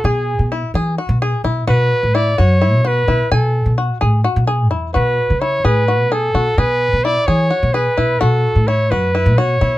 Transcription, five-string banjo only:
X:1
M:7/8
L:1/8
Q:1/4=129
K:Bdor
V:1 name="Five-string banjo"
G2 E G F G E | F2 E F E F E | g2 F G F G E | F2 E G F G F |
G2 E G F G E | F2 E F E F E |]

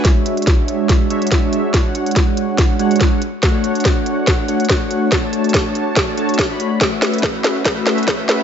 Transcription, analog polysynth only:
X:1
M:4/4
L:1/16
Q:"Swing 16ths" 1/4=142
K:Emix
V:1 name="Analog polysynth"
[G,DFce]8- [G,DFce]2 [G,DFce]2 [G,DFce]4 | [G,DFcf]8- [G,DFcf]2 [G,DFcf]4 z2 | [A,DFcf]8- [A,DFcf]2 [A,DFcf]2 [A,DFcf]4 | [A,DFca]8- [A,DFca]2 [A,DFca]3 [A,DFcb]3 |
[A,CFBe]8 [A,CFBe]8 |]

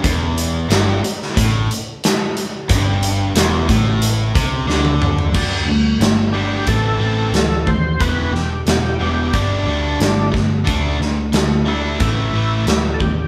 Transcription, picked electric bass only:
X:1
M:4/4
L:1/8
Q:1/4=90
K:Em
V:1 name="Picked electric bass" clef=bass
E,,,2 G,,, z A,,, z3 | G,,,2 E,,, A,,,2 C,, D,,2 | D,, D,, G,,,2 A,,, A,,, D,, ^D,, | E,,,2 E,,, E,,, G,,, D,, G,,, G,,, |
D,, D,, D,,2 A,,, A,,, D,, ^D,, |]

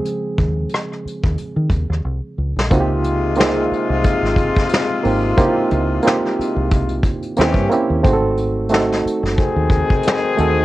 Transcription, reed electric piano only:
X:1
M:4/4
L:1/16
Q:"Swing 16ths" 1/4=90
K:Dblyd
V:1 name="Reed electric piano"
A8- A2 z6 | [B,CEF_G=G]3 z [B,CEFA]6 z4 [B,CEFG]2 | [B,CE=EFG]3 z [B,C_EFG]6 z2 [B,CD_FG]2 [B,CDFG]2 | [=A,CE_G_A=A]3 z [A,CEGA]6 z4 [A,CEGA]2 |]
V:2 name="Reed electric piano" clef=bass
[D,F,A,C]2 z12 z2 | z16 | z16 | z16 |]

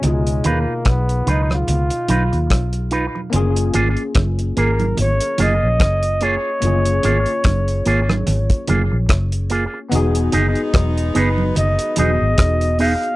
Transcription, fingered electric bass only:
X:1
M:4/4
L:1/16
Q:"Swing 16ths" 1/4=73
K:F#
V:1 name="Fingered electric bass" clef=bass
C,,2 D,, z B,,,2 C,,2 C,, z B,,, D,, B,,,3 z | F,,,2 G,,, z F,,,2 G,,,2 G,,, z F,,, A,,, F,,,3 z | F,,,2 G,,, z F,,,2 G,,,2 G,,, z F,,, A,,, F,,,3 z | =E,,,2 F,,, z E,,,2 F,,,2 F,,, z E,,, G,,, E,,,3 z |]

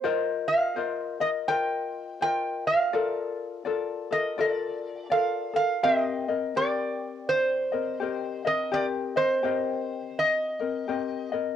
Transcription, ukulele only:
X:1
M:4/4
L:1/8
Q:"Swing" 1/4=83
K:Cdor
V:1 name="Ukulele"
[FBce]2 [FBce] [FBe] [FBce]2 [FBce]2 | [FABd]2 [FABd] [FAB] [FABd]2 [FABd] [FAB] | [CGBe] [CBe] [CGB]3 [CBe] [CGBe] [CBe] | [CGB] [CBe] [CGBe]3 [CBe] [CGBe] [CBe] |]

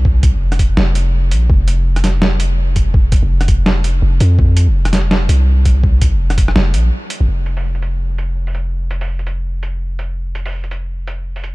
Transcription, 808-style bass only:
X:1
M:4/4
L:1/16
Q:"Swing 16ths" 1/4=166
K:Cphr
V:1 name="808-style bass" clef=bass
C,,3 F,,,4- F,,, F,,,6 B,,,2 | F,,,16- | F,,,3 F,,,8- F,,, F,,,2 F,,2- | F,,3 F,,,6- F,,, C,,6- |
C,,3 F,,,4- F,,, F,,,2 B,,,2 z3 A,,, | F,,,16- | F,,,16- | F,,,16 |]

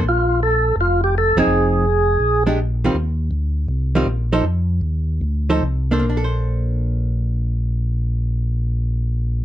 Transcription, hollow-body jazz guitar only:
X:1
M:4/4
L:1/8
Q:"Swing" 1/4=157
K:Bb
V:1 name="Hollow-body jazz guitar"
z6 z [F,CE_A]- | [F,CE_A]2 z3 [_A,DG] z [E,G,CF] | z4 z [E,G,CF] z [F,EAc] | z4 z [F,EAc] z [B,DAc] |
[B,DAc]8- | [B,DAc]8 |]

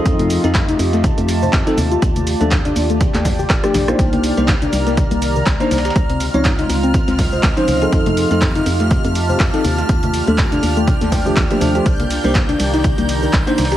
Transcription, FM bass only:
X:1
M:4/4
L:1/16
Q:"Swing 16ths" 1/4=122
K:Cdor
V:1 name="FM bass" clef=bass
F,,3 F,,3 F,,3 F,,3 F,, z E,, z | E,,3 E,,3 E,,3 E,,3 E,,, z B,,, z | C,,3 C,,3 C,,3 C,,3 C,, z C,, z | _D,,3 D,,3 D,,3 D,,3 D,, z D,, z |
F,,3 F,,3 F,,3 F,,3 F,, z E,, z | E,,3 E,,3 E,,3 E,,3 E,, z E,, z | C,,3 C,,3 C,,3 C,,3 C,, z C,, z |]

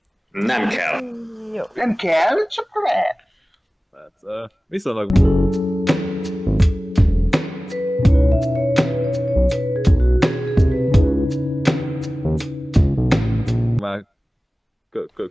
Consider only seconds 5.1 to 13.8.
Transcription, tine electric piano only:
X:1
M:4/4
L:1/8
Q:"Swing 16ths" 1/4=83
K:C#m
V:1 name="Tine electric piano"
[F,CEGA]8 | [B,,CDEB]8 | [C,CDEB]8 |]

